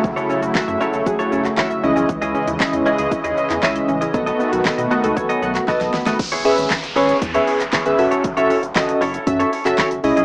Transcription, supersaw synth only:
X:1
M:4/4
L:1/8
Q:1/4=117
K:F#dor
V:1 name="Supersaw synth" clef=bass
[C,F,A,E]6- [C,F,A,E] [C,E,G,d]- | [C,E,G,d]8 | [D,A,B,F]8 | z8 |
z8 |]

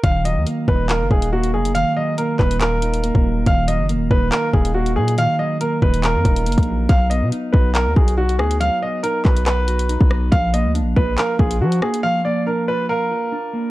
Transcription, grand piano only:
X:1
M:4/4
L:1/8
Q:1/4=140
K:Ebm
V:1 name="Grand piano"
f e z c B A G A | f e B c B4 | f e z c B A G A | f e B c B4 |
f ^d z =B _B A ^F A | f ^d B =B B4 | f e z c B A G A | f =d B c B4 |]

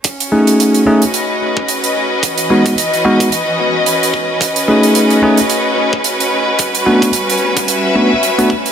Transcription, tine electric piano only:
X:1
M:4/4
L:1/16
Q:"Swing 16ths" 1/4=110
K:F#dor
V:1 name="Tine electric piano"
z2 [A,CDG]4 [A,CDG] z8 z | z2 [G,B,DF]2 z2 [G,B,DF]2 z8 | z2 [A,CDG]4 [A,CDG] z8 z | z2 [A,B,=DF]2 z6 [A,B,DF] z2 [A,B,DF] z2 |]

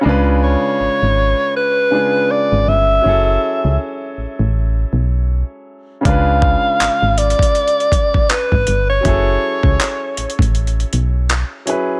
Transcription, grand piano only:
X:1
M:4/4
L:1/8
Q:"Swing 16ths" 1/4=80
K:F#m
V:1 name="Grand piano"
[C,G,D^EB]4- [C,G,DEB] [C,G,DEG]3 | [F,CEGA]8 | [C,G,D^EB]8 | [F,CEGA]6- [F,CEGA] [F,CEGB] |]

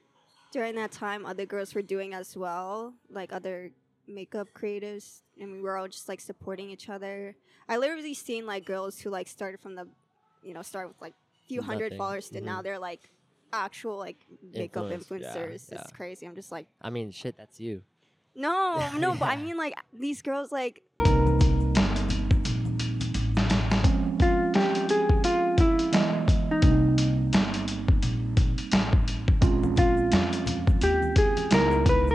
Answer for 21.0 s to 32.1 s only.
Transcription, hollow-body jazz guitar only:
X:1
M:4/4
L:1/16
Q:"Swing 16ths" 1/4=86
K:Cphr
V:1 name="Hollow-body jazz guitar"
B12 z4 | z2 F2 G2 A2 F2 =E4- E ^D- | ^D3 z12 z | z2 F6 G2 A2 B2 _c B |]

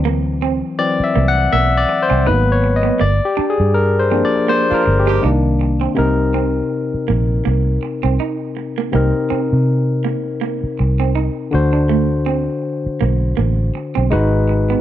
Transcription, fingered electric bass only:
X:1
M:4/4
L:1/16
Q:"Swing 16ths" 1/4=81
K:Cm
V:1 name="Fingered electric bass" clef=bass
D,,4 z2 C,,2 =B,,,2 z C,, A,,,4 | G,,, z2 G,,4 z3 G,,,2 C,,4 | C,,4 z2 B,,,2 C,,2 z C,, z4 | C,, z2 C,4 z3 C,,3 z D,,2- |
D,,4 z2 =B,,,2 =A,,,2 z B,,, _A,,,4 |]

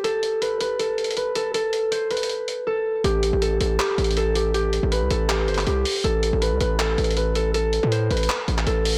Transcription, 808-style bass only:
X:1
M:4/4
L:1/16
Q:1/4=160
K:Am
V:1 name="808-style bass" clef=bass
z16 | z16 | A,,,3 A,,,3 A,,,2 z2 A,,,6- | A,,,3 A,,,2 C,, A,,,4 G,,,2 C,,2 z2 |
A,,,3 A,,,2 C,, A,,,4 A,,,6- | A,,,3 A,,3 A,,,2 z2 A,,,2 A,,,4 |]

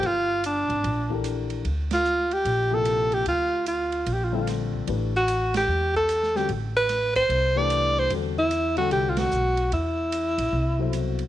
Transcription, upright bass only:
X:1
M:4/4
L:1/8
Q:"Swing" 1/4=149
K:Aphr
V:1 name="Upright bass" clef=bass
G,,,3 _A,,, B,,,4 | D,,4 B,,,4 | D,,4 B,,,4 | A,,,4 E,,4 |
A,,,4 C,,4 | E,,4 C,,2 =B,,,2 | E,,3 B,,, C,,4 |]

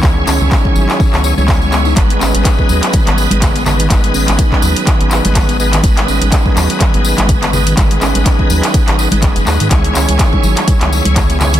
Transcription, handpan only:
X:1
M:4/4
L:1/16
Q:"Swing 16ths" 1/4=124
K:G#m
V:1 name="Handpan" clef=bass
z2 C z3 F, z D, B, z G, z G, B, D | z2 C z3 F, z D, B, z G, z B, z D, | z2 C z D z F, z D, B, z G, z B, z D, | z2 C z D z F, z D, B, z G, z B, z D, |
G, z C z D z F, z D, B, z G, z B, z D, | G, z C z3 F, z D, B, z G, z B, z D, |]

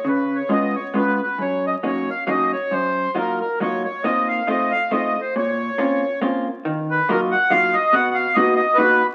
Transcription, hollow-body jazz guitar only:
X:1
M:3/4
L:1/8
Q:"Swing" 1/4=137
K:Db
V:1 name="Hollow-body jazz guitar"
D,2 [A,_CDF] z [A,CDF] z | G,,2 [G,B,DE] z [G,B,DE] z | G,,2 [G,B,EF] z [G,B,EF] z | [B,CEF]2 [=A,CEF] z [A,CEF] z |
B,,2 [B,CDF] z [B,CDF] z | [K:Ebm] E,2 [G,B,EF] z [G,B,EF] z | =B,,2 [^A,=B,^D^F] z [A,B,DF] z |]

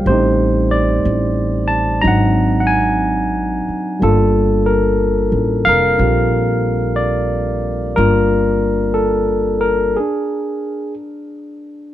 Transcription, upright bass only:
X:1
M:4/4
L:1/8
Q:"Swing" 1/4=61
K:Gm
V:1 name="Upright bass" clef=bass
A,,,2 A,,,2 _A,,,3 z | G,,,2- (3G,,, A,,, F,,, B,,,4 | G,,,4 z4 |]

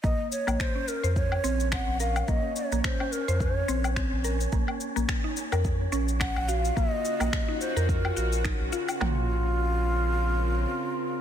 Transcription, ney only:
X:1
M:4/4
L:1/16
Q:"Swing 16ths" 1/4=107
K:Bbm
V:1 name="Ney"
e2 d2 c2 B2 d4 g2 f2 | e2 d2 c2 B2 d4 z4 | z12 g2 f2 | e6 c3/2 c/2 B6 z2 |
F16 |]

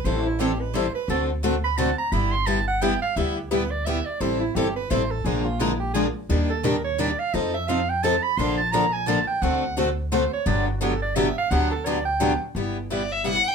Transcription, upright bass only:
X:1
M:3/4
L:1/8
Q:"Swing" 1/4=173
K:G
V:1 name="Upright bass" clef=bass
A,,,6 | D,,6 | G,,,6 | D,,6 |
A,,,2 G,,,2 A,,,2 | _B,,,6 | _E,,6 | =F,,6 |
_B,,,6 | D,,6 | G,,,6 | D,,6 |
G,,,6 |]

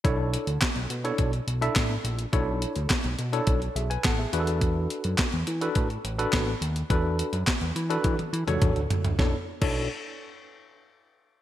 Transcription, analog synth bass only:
X:1
M:4/4
L:1/16
Q:1/4=105
K:Bdor
V:1 name="Analog synth bass" clef=bass
B,,,3 D,, z B,,, B,,2 B,,,2 B,,,2 A,,,2 ^A,,,2 | B,,,3 D,, z B,,, B,,2 B,,,2 B,,,2 A,,,2 E,,2- | E,,3 F,, z E,, E,2 A,,2 A,,,2 A,,,2 ^D,,2 | E,,3 F,, z E,, E,2 E, z E, E,, E,, D,, z D,, |
B,,, z2 B,,,2 z8 z3 |]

